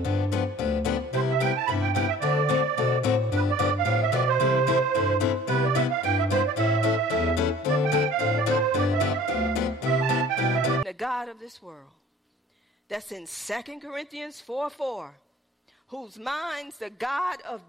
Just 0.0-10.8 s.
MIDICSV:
0, 0, Header, 1, 4, 480
1, 0, Start_track
1, 0, Key_signature, 0, "major"
1, 0, Tempo, 271739
1, 78, Time_signature, 4, 2, 24, 8
1, 19128, End_track
2, 0, Start_track
2, 0, Title_t, "Accordion"
2, 0, Program_c, 0, 21
2, 2011, Note_on_c, 0, 72, 70
2, 2132, Note_off_c, 0, 72, 0
2, 2304, Note_on_c, 0, 76, 76
2, 2482, Note_on_c, 0, 79, 85
2, 2501, Note_off_c, 0, 76, 0
2, 2762, Note_off_c, 0, 79, 0
2, 2766, Note_on_c, 0, 81, 84
2, 2941, Note_on_c, 0, 83, 85
2, 2972, Note_off_c, 0, 81, 0
2, 3068, Note_off_c, 0, 83, 0
2, 3212, Note_on_c, 0, 79, 87
2, 3379, Note_off_c, 0, 79, 0
2, 3406, Note_on_c, 0, 79, 82
2, 3682, Note_on_c, 0, 76, 85
2, 3705, Note_off_c, 0, 79, 0
2, 3782, Note_off_c, 0, 76, 0
2, 3885, Note_on_c, 0, 74, 73
2, 5273, Note_off_c, 0, 74, 0
2, 5925, Note_on_c, 0, 71, 75
2, 6029, Note_off_c, 0, 71, 0
2, 6179, Note_on_c, 0, 74, 79
2, 6596, Note_off_c, 0, 74, 0
2, 6683, Note_on_c, 0, 77, 96
2, 7067, Note_off_c, 0, 77, 0
2, 7117, Note_on_c, 0, 76, 87
2, 7308, Note_off_c, 0, 76, 0
2, 7309, Note_on_c, 0, 74, 73
2, 7558, Note_on_c, 0, 72, 78
2, 7577, Note_off_c, 0, 74, 0
2, 9133, Note_off_c, 0, 72, 0
2, 9687, Note_on_c, 0, 71, 76
2, 9963, Note_on_c, 0, 74, 76
2, 9966, Note_off_c, 0, 71, 0
2, 10161, Note_on_c, 0, 76, 87
2, 10172, Note_off_c, 0, 74, 0
2, 10284, Note_off_c, 0, 76, 0
2, 10434, Note_on_c, 0, 77, 84
2, 10627, Note_off_c, 0, 77, 0
2, 10661, Note_on_c, 0, 79, 95
2, 10906, Note_off_c, 0, 79, 0
2, 10933, Note_on_c, 0, 76, 85
2, 11022, Note_off_c, 0, 76, 0
2, 11148, Note_on_c, 0, 72, 79
2, 11390, Note_off_c, 0, 72, 0
2, 11429, Note_on_c, 0, 74, 79
2, 11514, Note_off_c, 0, 74, 0
2, 11623, Note_on_c, 0, 76, 75
2, 12980, Note_off_c, 0, 76, 0
2, 13586, Note_on_c, 0, 74, 82
2, 13694, Note_off_c, 0, 74, 0
2, 13869, Note_on_c, 0, 79, 93
2, 14280, Note_off_c, 0, 79, 0
2, 14323, Note_on_c, 0, 77, 92
2, 14791, Note_off_c, 0, 77, 0
2, 14800, Note_on_c, 0, 74, 80
2, 14988, Note_off_c, 0, 74, 0
2, 14998, Note_on_c, 0, 72, 75
2, 15472, Note_off_c, 0, 72, 0
2, 15507, Note_on_c, 0, 74, 80
2, 15615, Note_off_c, 0, 74, 0
2, 15775, Note_on_c, 0, 76, 78
2, 16055, Note_off_c, 0, 76, 0
2, 16081, Note_on_c, 0, 76, 61
2, 16207, Note_off_c, 0, 76, 0
2, 16216, Note_on_c, 0, 77, 76
2, 16843, Note_off_c, 0, 77, 0
2, 17404, Note_on_c, 0, 76, 84
2, 17662, Note_off_c, 0, 76, 0
2, 17692, Note_on_c, 0, 81, 90
2, 18110, Note_off_c, 0, 81, 0
2, 18180, Note_on_c, 0, 79, 87
2, 18630, Note_on_c, 0, 76, 85
2, 18639, Note_off_c, 0, 79, 0
2, 18823, Note_off_c, 0, 76, 0
2, 18854, Note_on_c, 0, 74, 73
2, 19128, Note_off_c, 0, 74, 0
2, 19128, End_track
3, 0, Start_track
3, 0, Title_t, "Steel-string acoustic guitar"
3, 0, Program_c, 1, 25
3, 79, Note_on_c, 1, 50, 61
3, 80, Note_on_c, 1, 53, 61
3, 86, Note_on_c, 1, 59, 62
3, 92, Note_on_c, 1, 62, 62
3, 98, Note_on_c, 1, 67, 58
3, 404, Note_off_c, 1, 50, 0
3, 405, Note_off_c, 1, 53, 0
3, 408, Note_off_c, 1, 59, 0
3, 411, Note_off_c, 1, 62, 0
3, 414, Note_off_c, 1, 67, 0
3, 559, Note_on_c, 1, 50, 67
3, 569, Note_on_c, 1, 53, 68
3, 576, Note_on_c, 1, 59, 84
3, 576, Note_on_c, 1, 62, 74
3, 586, Note_on_c, 1, 67, 74
3, 740, Note_off_c, 1, 50, 0
3, 745, Note_off_c, 1, 53, 0
3, 749, Note_off_c, 1, 59, 0
3, 749, Note_off_c, 1, 62, 0
3, 754, Note_off_c, 1, 67, 0
3, 1035, Note_on_c, 1, 50, 52
3, 1035, Note_on_c, 1, 53, 55
3, 1046, Note_on_c, 1, 59, 51
3, 1048, Note_on_c, 1, 62, 53
3, 1048, Note_on_c, 1, 67, 56
3, 1363, Note_off_c, 1, 50, 0
3, 1363, Note_off_c, 1, 53, 0
3, 1368, Note_off_c, 1, 59, 0
3, 1369, Note_off_c, 1, 62, 0
3, 1369, Note_off_c, 1, 67, 0
3, 1494, Note_on_c, 1, 50, 68
3, 1504, Note_on_c, 1, 53, 82
3, 1507, Note_on_c, 1, 59, 86
3, 1511, Note_on_c, 1, 62, 84
3, 1513, Note_on_c, 1, 67, 86
3, 1688, Note_off_c, 1, 50, 0
3, 1693, Note_off_c, 1, 53, 0
3, 1694, Note_off_c, 1, 59, 0
3, 1696, Note_off_c, 1, 62, 0
3, 1698, Note_off_c, 1, 67, 0
3, 1994, Note_on_c, 1, 48, 48
3, 2004, Note_on_c, 1, 59, 51
3, 2005, Note_on_c, 1, 55, 56
3, 2005, Note_on_c, 1, 64, 56
3, 2019, Note_on_c, 1, 67, 67
3, 2322, Note_off_c, 1, 48, 0
3, 2327, Note_off_c, 1, 59, 0
3, 2328, Note_off_c, 1, 55, 0
3, 2328, Note_off_c, 1, 64, 0
3, 2335, Note_off_c, 1, 67, 0
3, 2478, Note_on_c, 1, 48, 73
3, 2489, Note_on_c, 1, 55, 69
3, 2489, Note_on_c, 1, 59, 79
3, 2494, Note_on_c, 1, 64, 79
3, 2501, Note_on_c, 1, 67, 76
3, 2660, Note_off_c, 1, 48, 0
3, 2666, Note_off_c, 1, 55, 0
3, 2666, Note_off_c, 1, 59, 0
3, 2669, Note_off_c, 1, 64, 0
3, 2672, Note_off_c, 1, 67, 0
3, 2963, Note_on_c, 1, 48, 57
3, 2977, Note_on_c, 1, 55, 57
3, 2982, Note_on_c, 1, 64, 59
3, 2982, Note_on_c, 1, 67, 57
3, 2985, Note_on_c, 1, 59, 54
3, 3287, Note_off_c, 1, 48, 0
3, 3294, Note_off_c, 1, 55, 0
3, 3297, Note_off_c, 1, 64, 0
3, 3297, Note_off_c, 1, 67, 0
3, 3298, Note_off_c, 1, 59, 0
3, 3440, Note_on_c, 1, 48, 72
3, 3456, Note_on_c, 1, 55, 76
3, 3459, Note_on_c, 1, 59, 78
3, 3461, Note_on_c, 1, 64, 75
3, 3469, Note_on_c, 1, 67, 81
3, 3621, Note_off_c, 1, 48, 0
3, 3630, Note_off_c, 1, 55, 0
3, 3631, Note_off_c, 1, 59, 0
3, 3632, Note_off_c, 1, 64, 0
3, 3636, Note_off_c, 1, 67, 0
3, 3917, Note_on_c, 1, 50, 57
3, 3923, Note_on_c, 1, 57, 62
3, 3929, Note_on_c, 1, 60, 58
3, 3936, Note_on_c, 1, 69, 61
3, 3940, Note_on_c, 1, 66, 63
3, 4244, Note_off_c, 1, 50, 0
3, 4247, Note_off_c, 1, 57, 0
3, 4250, Note_off_c, 1, 60, 0
3, 4254, Note_off_c, 1, 69, 0
3, 4256, Note_off_c, 1, 66, 0
3, 4391, Note_on_c, 1, 50, 67
3, 4403, Note_on_c, 1, 60, 78
3, 4404, Note_on_c, 1, 57, 71
3, 4420, Note_on_c, 1, 69, 74
3, 4423, Note_on_c, 1, 66, 88
3, 4577, Note_off_c, 1, 50, 0
3, 4583, Note_off_c, 1, 60, 0
3, 4584, Note_off_c, 1, 57, 0
3, 4592, Note_off_c, 1, 69, 0
3, 4593, Note_off_c, 1, 66, 0
3, 4899, Note_on_c, 1, 50, 57
3, 4905, Note_on_c, 1, 60, 63
3, 4906, Note_on_c, 1, 57, 64
3, 4907, Note_on_c, 1, 66, 56
3, 4915, Note_on_c, 1, 69, 62
3, 5216, Note_off_c, 1, 50, 0
3, 5219, Note_off_c, 1, 57, 0
3, 5219, Note_off_c, 1, 60, 0
3, 5220, Note_off_c, 1, 66, 0
3, 5224, Note_off_c, 1, 69, 0
3, 5358, Note_on_c, 1, 50, 78
3, 5369, Note_on_c, 1, 57, 81
3, 5377, Note_on_c, 1, 60, 91
3, 5379, Note_on_c, 1, 69, 87
3, 5380, Note_on_c, 1, 66, 88
3, 5541, Note_off_c, 1, 50, 0
3, 5546, Note_off_c, 1, 57, 0
3, 5551, Note_off_c, 1, 60, 0
3, 5551, Note_off_c, 1, 69, 0
3, 5552, Note_off_c, 1, 66, 0
3, 5862, Note_on_c, 1, 50, 58
3, 5869, Note_on_c, 1, 53, 65
3, 5871, Note_on_c, 1, 59, 56
3, 5873, Note_on_c, 1, 62, 61
3, 5885, Note_on_c, 1, 67, 62
3, 6177, Note_off_c, 1, 50, 0
3, 6181, Note_off_c, 1, 53, 0
3, 6182, Note_off_c, 1, 59, 0
3, 6183, Note_off_c, 1, 62, 0
3, 6189, Note_off_c, 1, 67, 0
3, 6339, Note_on_c, 1, 53, 76
3, 6342, Note_on_c, 1, 50, 75
3, 6345, Note_on_c, 1, 59, 77
3, 6355, Note_on_c, 1, 67, 83
3, 6357, Note_on_c, 1, 62, 86
3, 6512, Note_off_c, 1, 53, 0
3, 6513, Note_off_c, 1, 50, 0
3, 6515, Note_off_c, 1, 59, 0
3, 6520, Note_off_c, 1, 67, 0
3, 6521, Note_off_c, 1, 62, 0
3, 6796, Note_on_c, 1, 50, 52
3, 6802, Note_on_c, 1, 53, 58
3, 6803, Note_on_c, 1, 59, 55
3, 6810, Note_on_c, 1, 62, 61
3, 6811, Note_on_c, 1, 67, 58
3, 7124, Note_off_c, 1, 50, 0
3, 7128, Note_off_c, 1, 53, 0
3, 7128, Note_off_c, 1, 59, 0
3, 7131, Note_off_c, 1, 62, 0
3, 7132, Note_off_c, 1, 67, 0
3, 7276, Note_on_c, 1, 50, 74
3, 7281, Note_on_c, 1, 53, 73
3, 7290, Note_on_c, 1, 59, 83
3, 7293, Note_on_c, 1, 67, 89
3, 7294, Note_on_c, 1, 62, 82
3, 7460, Note_off_c, 1, 50, 0
3, 7463, Note_off_c, 1, 53, 0
3, 7467, Note_off_c, 1, 59, 0
3, 7469, Note_off_c, 1, 62, 0
3, 7469, Note_off_c, 1, 67, 0
3, 7764, Note_on_c, 1, 48, 54
3, 7769, Note_on_c, 1, 52, 58
3, 7773, Note_on_c, 1, 55, 62
3, 7782, Note_on_c, 1, 60, 66
3, 7782, Note_on_c, 1, 64, 68
3, 7788, Note_on_c, 1, 69, 68
3, 8088, Note_off_c, 1, 48, 0
3, 8091, Note_off_c, 1, 52, 0
3, 8093, Note_off_c, 1, 55, 0
3, 8097, Note_off_c, 1, 64, 0
3, 8098, Note_off_c, 1, 60, 0
3, 8100, Note_off_c, 1, 69, 0
3, 8244, Note_on_c, 1, 52, 73
3, 8250, Note_on_c, 1, 48, 69
3, 8254, Note_on_c, 1, 55, 76
3, 8267, Note_on_c, 1, 60, 84
3, 8268, Note_on_c, 1, 64, 90
3, 8268, Note_on_c, 1, 69, 75
3, 8424, Note_off_c, 1, 52, 0
3, 8427, Note_off_c, 1, 48, 0
3, 8429, Note_off_c, 1, 55, 0
3, 8435, Note_off_c, 1, 60, 0
3, 8436, Note_off_c, 1, 64, 0
3, 8436, Note_off_c, 1, 69, 0
3, 8734, Note_on_c, 1, 48, 58
3, 8743, Note_on_c, 1, 60, 54
3, 8745, Note_on_c, 1, 64, 56
3, 8747, Note_on_c, 1, 52, 60
3, 8751, Note_on_c, 1, 55, 52
3, 8757, Note_on_c, 1, 69, 61
3, 9054, Note_off_c, 1, 48, 0
3, 9058, Note_off_c, 1, 60, 0
3, 9059, Note_off_c, 1, 64, 0
3, 9060, Note_off_c, 1, 52, 0
3, 9062, Note_off_c, 1, 55, 0
3, 9065, Note_off_c, 1, 69, 0
3, 9187, Note_on_c, 1, 48, 70
3, 9198, Note_on_c, 1, 64, 88
3, 9199, Note_on_c, 1, 52, 80
3, 9200, Note_on_c, 1, 60, 82
3, 9202, Note_on_c, 1, 55, 85
3, 9214, Note_on_c, 1, 69, 77
3, 9376, Note_off_c, 1, 48, 0
3, 9381, Note_off_c, 1, 64, 0
3, 9382, Note_off_c, 1, 52, 0
3, 9382, Note_off_c, 1, 60, 0
3, 9383, Note_off_c, 1, 55, 0
3, 9389, Note_off_c, 1, 69, 0
3, 9667, Note_on_c, 1, 48, 55
3, 9673, Note_on_c, 1, 55, 59
3, 9676, Note_on_c, 1, 59, 63
3, 9681, Note_on_c, 1, 64, 67
3, 9682, Note_on_c, 1, 67, 63
3, 10000, Note_off_c, 1, 48, 0
3, 10003, Note_off_c, 1, 55, 0
3, 10004, Note_off_c, 1, 59, 0
3, 10007, Note_off_c, 1, 64, 0
3, 10008, Note_off_c, 1, 67, 0
3, 10156, Note_on_c, 1, 48, 79
3, 10160, Note_on_c, 1, 55, 83
3, 10167, Note_on_c, 1, 64, 90
3, 10173, Note_on_c, 1, 59, 84
3, 10178, Note_on_c, 1, 67, 88
3, 10340, Note_off_c, 1, 48, 0
3, 10342, Note_off_c, 1, 55, 0
3, 10346, Note_off_c, 1, 64, 0
3, 10349, Note_off_c, 1, 59, 0
3, 10351, Note_off_c, 1, 67, 0
3, 10655, Note_on_c, 1, 48, 53
3, 10655, Note_on_c, 1, 55, 59
3, 10666, Note_on_c, 1, 59, 54
3, 10674, Note_on_c, 1, 64, 56
3, 10676, Note_on_c, 1, 67, 65
3, 10974, Note_off_c, 1, 48, 0
3, 10974, Note_off_c, 1, 55, 0
3, 10979, Note_off_c, 1, 59, 0
3, 10983, Note_off_c, 1, 64, 0
3, 10984, Note_off_c, 1, 67, 0
3, 11134, Note_on_c, 1, 48, 72
3, 11138, Note_on_c, 1, 55, 82
3, 11150, Note_on_c, 1, 64, 83
3, 11156, Note_on_c, 1, 59, 88
3, 11160, Note_on_c, 1, 67, 80
3, 11309, Note_off_c, 1, 48, 0
3, 11311, Note_off_c, 1, 55, 0
3, 11317, Note_off_c, 1, 64, 0
3, 11320, Note_off_c, 1, 59, 0
3, 11322, Note_off_c, 1, 67, 0
3, 11588, Note_on_c, 1, 52, 61
3, 11601, Note_on_c, 1, 61, 69
3, 11603, Note_on_c, 1, 55, 64
3, 11609, Note_on_c, 1, 64, 71
3, 11612, Note_on_c, 1, 69, 70
3, 11920, Note_off_c, 1, 52, 0
3, 11927, Note_off_c, 1, 61, 0
3, 11928, Note_off_c, 1, 55, 0
3, 11930, Note_off_c, 1, 64, 0
3, 11932, Note_off_c, 1, 69, 0
3, 12061, Note_on_c, 1, 52, 78
3, 12072, Note_on_c, 1, 55, 78
3, 12077, Note_on_c, 1, 61, 80
3, 12082, Note_on_c, 1, 64, 85
3, 12087, Note_on_c, 1, 69, 80
3, 12252, Note_off_c, 1, 52, 0
3, 12257, Note_off_c, 1, 55, 0
3, 12260, Note_off_c, 1, 61, 0
3, 12263, Note_off_c, 1, 64, 0
3, 12265, Note_off_c, 1, 69, 0
3, 12535, Note_on_c, 1, 52, 61
3, 12543, Note_on_c, 1, 55, 55
3, 12545, Note_on_c, 1, 61, 63
3, 12548, Note_on_c, 1, 69, 69
3, 12549, Note_on_c, 1, 64, 71
3, 12873, Note_off_c, 1, 52, 0
3, 12877, Note_off_c, 1, 55, 0
3, 12878, Note_off_c, 1, 61, 0
3, 12880, Note_off_c, 1, 64, 0
3, 12880, Note_off_c, 1, 69, 0
3, 13012, Note_on_c, 1, 52, 80
3, 13019, Note_on_c, 1, 64, 82
3, 13021, Note_on_c, 1, 61, 86
3, 13025, Note_on_c, 1, 55, 83
3, 13031, Note_on_c, 1, 69, 89
3, 13207, Note_off_c, 1, 52, 0
3, 13211, Note_off_c, 1, 64, 0
3, 13212, Note_off_c, 1, 61, 0
3, 13214, Note_off_c, 1, 55, 0
3, 13217, Note_off_c, 1, 69, 0
3, 13503, Note_on_c, 1, 50, 59
3, 13507, Note_on_c, 1, 53, 68
3, 13514, Note_on_c, 1, 60, 67
3, 13521, Note_on_c, 1, 69, 72
3, 13527, Note_on_c, 1, 62, 67
3, 13837, Note_off_c, 1, 50, 0
3, 13839, Note_off_c, 1, 53, 0
3, 13842, Note_off_c, 1, 60, 0
3, 13846, Note_off_c, 1, 69, 0
3, 13849, Note_off_c, 1, 62, 0
3, 13984, Note_on_c, 1, 53, 84
3, 13985, Note_on_c, 1, 50, 80
3, 13996, Note_on_c, 1, 60, 78
3, 14004, Note_on_c, 1, 62, 90
3, 14011, Note_on_c, 1, 69, 82
3, 14173, Note_off_c, 1, 53, 0
3, 14174, Note_off_c, 1, 50, 0
3, 14179, Note_off_c, 1, 60, 0
3, 14183, Note_off_c, 1, 62, 0
3, 14186, Note_off_c, 1, 69, 0
3, 14465, Note_on_c, 1, 50, 66
3, 14472, Note_on_c, 1, 53, 64
3, 14478, Note_on_c, 1, 60, 61
3, 14483, Note_on_c, 1, 62, 64
3, 14488, Note_on_c, 1, 69, 66
3, 14797, Note_off_c, 1, 50, 0
3, 14801, Note_off_c, 1, 53, 0
3, 14804, Note_off_c, 1, 60, 0
3, 14807, Note_off_c, 1, 62, 0
3, 14809, Note_off_c, 1, 69, 0
3, 14948, Note_on_c, 1, 53, 92
3, 14950, Note_on_c, 1, 50, 84
3, 14954, Note_on_c, 1, 60, 84
3, 14959, Note_on_c, 1, 62, 88
3, 14961, Note_on_c, 1, 69, 87
3, 15134, Note_off_c, 1, 53, 0
3, 15136, Note_off_c, 1, 50, 0
3, 15138, Note_off_c, 1, 60, 0
3, 15140, Note_off_c, 1, 62, 0
3, 15141, Note_off_c, 1, 69, 0
3, 15436, Note_on_c, 1, 50, 61
3, 15440, Note_on_c, 1, 53, 53
3, 15441, Note_on_c, 1, 59, 61
3, 15452, Note_on_c, 1, 62, 68
3, 15459, Note_on_c, 1, 67, 64
3, 15763, Note_off_c, 1, 50, 0
3, 15765, Note_off_c, 1, 53, 0
3, 15765, Note_off_c, 1, 59, 0
3, 15771, Note_off_c, 1, 62, 0
3, 15774, Note_off_c, 1, 67, 0
3, 15899, Note_on_c, 1, 50, 81
3, 15911, Note_on_c, 1, 53, 89
3, 15914, Note_on_c, 1, 59, 87
3, 15918, Note_on_c, 1, 62, 82
3, 15920, Note_on_c, 1, 67, 87
3, 16090, Note_off_c, 1, 50, 0
3, 16096, Note_off_c, 1, 53, 0
3, 16098, Note_off_c, 1, 59, 0
3, 16099, Note_off_c, 1, 62, 0
3, 16100, Note_off_c, 1, 67, 0
3, 16388, Note_on_c, 1, 53, 62
3, 16391, Note_on_c, 1, 50, 59
3, 16395, Note_on_c, 1, 59, 63
3, 16401, Note_on_c, 1, 62, 63
3, 16408, Note_on_c, 1, 67, 53
3, 16718, Note_off_c, 1, 53, 0
3, 16720, Note_off_c, 1, 50, 0
3, 16722, Note_off_c, 1, 59, 0
3, 16725, Note_off_c, 1, 62, 0
3, 16729, Note_off_c, 1, 67, 0
3, 16876, Note_on_c, 1, 50, 75
3, 16881, Note_on_c, 1, 62, 86
3, 16887, Note_on_c, 1, 59, 84
3, 16889, Note_on_c, 1, 53, 80
3, 16896, Note_on_c, 1, 67, 82
3, 17058, Note_off_c, 1, 50, 0
3, 17060, Note_off_c, 1, 62, 0
3, 17063, Note_off_c, 1, 59, 0
3, 17065, Note_off_c, 1, 53, 0
3, 17068, Note_off_c, 1, 67, 0
3, 17346, Note_on_c, 1, 55, 61
3, 17349, Note_on_c, 1, 48, 58
3, 17358, Note_on_c, 1, 64, 63
3, 17367, Note_on_c, 1, 59, 61
3, 17373, Note_on_c, 1, 67, 66
3, 17677, Note_off_c, 1, 55, 0
3, 17679, Note_off_c, 1, 48, 0
3, 17683, Note_off_c, 1, 64, 0
3, 17688, Note_off_c, 1, 59, 0
3, 17691, Note_off_c, 1, 67, 0
3, 17822, Note_on_c, 1, 55, 84
3, 17824, Note_on_c, 1, 48, 78
3, 17833, Note_on_c, 1, 59, 78
3, 17834, Note_on_c, 1, 64, 81
3, 17843, Note_on_c, 1, 67, 79
3, 18011, Note_off_c, 1, 55, 0
3, 18012, Note_off_c, 1, 48, 0
3, 18017, Note_off_c, 1, 59, 0
3, 18017, Note_off_c, 1, 64, 0
3, 18021, Note_off_c, 1, 67, 0
3, 18318, Note_on_c, 1, 48, 58
3, 18325, Note_on_c, 1, 55, 58
3, 18333, Note_on_c, 1, 59, 58
3, 18334, Note_on_c, 1, 64, 64
3, 18341, Note_on_c, 1, 67, 63
3, 18643, Note_off_c, 1, 48, 0
3, 18646, Note_off_c, 1, 55, 0
3, 18651, Note_off_c, 1, 59, 0
3, 18651, Note_off_c, 1, 64, 0
3, 18654, Note_off_c, 1, 67, 0
3, 18792, Note_on_c, 1, 48, 80
3, 18796, Note_on_c, 1, 59, 86
3, 18805, Note_on_c, 1, 55, 80
3, 18811, Note_on_c, 1, 64, 91
3, 18817, Note_on_c, 1, 67, 85
3, 18976, Note_off_c, 1, 48, 0
3, 18978, Note_off_c, 1, 59, 0
3, 18982, Note_off_c, 1, 55, 0
3, 18985, Note_off_c, 1, 64, 0
3, 18988, Note_off_c, 1, 67, 0
3, 19128, End_track
4, 0, Start_track
4, 0, Title_t, "Bass clarinet"
4, 0, Program_c, 2, 71
4, 93, Note_on_c, 2, 43, 75
4, 856, Note_off_c, 2, 43, 0
4, 1039, Note_on_c, 2, 38, 72
4, 1807, Note_off_c, 2, 38, 0
4, 1998, Note_on_c, 2, 48, 78
4, 2767, Note_off_c, 2, 48, 0
4, 2962, Note_on_c, 2, 43, 73
4, 3730, Note_off_c, 2, 43, 0
4, 3920, Note_on_c, 2, 50, 82
4, 4688, Note_off_c, 2, 50, 0
4, 4892, Note_on_c, 2, 47, 74
4, 5296, Note_off_c, 2, 47, 0
4, 5373, Note_on_c, 2, 45, 67
4, 5776, Note_off_c, 2, 45, 0
4, 5850, Note_on_c, 2, 43, 85
4, 6231, Note_off_c, 2, 43, 0
4, 6331, Note_on_c, 2, 43, 67
4, 6735, Note_off_c, 2, 43, 0
4, 6794, Note_on_c, 2, 45, 72
4, 7205, Note_off_c, 2, 45, 0
4, 7284, Note_on_c, 2, 47, 71
4, 7691, Note_off_c, 2, 47, 0
4, 7772, Note_on_c, 2, 48, 82
4, 8536, Note_off_c, 2, 48, 0
4, 8707, Note_on_c, 2, 43, 70
4, 9481, Note_off_c, 2, 43, 0
4, 9670, Note_on_c, 2, 48, 76
4, 10443, Note_off_c, 2, 48, 0
4, 10634, Note_on_c, 2, 43, 77
4, 11405, Note_off_c, 2, 43, 0
4, 11599, Note_on_c, 2, 45, 87
4, 12368, Note_off_c, 2, 45, 0
4, 12547, Note_on_c, 2, 40, 78
4, 13320, Note_off_c, 2, 40, 0
4, 13505, Note_on_c, 2, 50, 82
4, 14279, Note_off_c, 2, 50, 0
4, 14481, Note_on_c, 2, 45, 72
4, 15248, Note_off_c, 2, 45, 0
4, 15433, Note_on_c, 2, 43, 88
4, 16203, Note_off_c, 2, 43, 0
4, 16394, Note_on_c, 2, 38, 77
4, 17163, Note_off_c, 2, 38, 0
4, 17352, Note_on_c, 2, 48, 78
4, 18122, Note_off_c, 2, 48, 0
4, 18326, Note_on_c, 2, 47, 79
4, 18730, Note_off_c, 2, 47, 0
4, 18800, Note_on_c, 2, 48, 75
4, 19128, Note_off_c, 2, 48, 0
4, 19128, End_track
0, 0, End_of_file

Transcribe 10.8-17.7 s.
the God of this world. That's in 2 Corinthians 4 4. Whose minds the God of